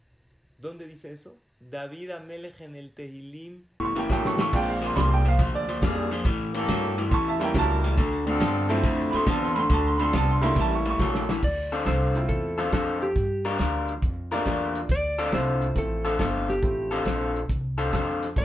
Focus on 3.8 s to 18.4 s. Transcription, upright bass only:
Already playing: G1
4.10 A1
4.53 A#1
4.96 C2
5.39 D2
5.82 F2
6.25 A2
6.68 G2
7.11 E2
7.54 C#2
7.98 D2
8.40 G2
8.84 F2
9.13 muted upright bass stroke
9.27 E2
9.70 D2
10.13 C2
10.56 A1
10.99 A#1
11.43 D2
11.86 C2
12.29 E2
12.72 F2
13.15 G2
13.59 D2
14.03 F2
14.46 E2
14.89 D2
15.32 C2
15.76 A1
16.19 G1
16.62 A1
17.05 A#1
17.50 C2
17.93 F2
18.36 G2

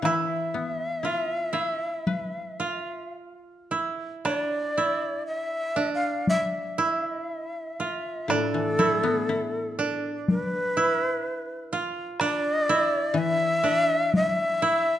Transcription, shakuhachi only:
0.03 F5
0.08 E5
4.26 D5
5.27 E5
5.95 F5
6.29 E5
8.32 A4
10.30 B4
12.21 D5
13.18 E5
14.16 E5

